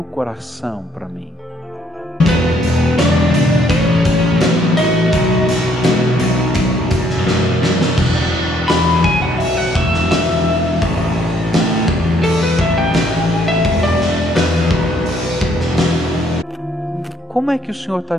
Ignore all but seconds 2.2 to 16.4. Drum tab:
CC |----------------|----------------|x---------------|----------------|
HH |x-x-x-x-x-x-x-x-|x-x-x-x-x-x-----|----o---o---o---|o---o---o---o---|
SD |----o-------o---|--o-o------oo-oo|----o------oo---|----o-------o---|
BD |o-------o-o-----|o-------o-o-----|o-----o---o-----|o-----o---o-----|

CC |----------------|
HH |o---o---o---o---|
SD |--o-o------oo---|
BD |o-----o---o-----|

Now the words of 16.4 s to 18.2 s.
Como é que o Senhor está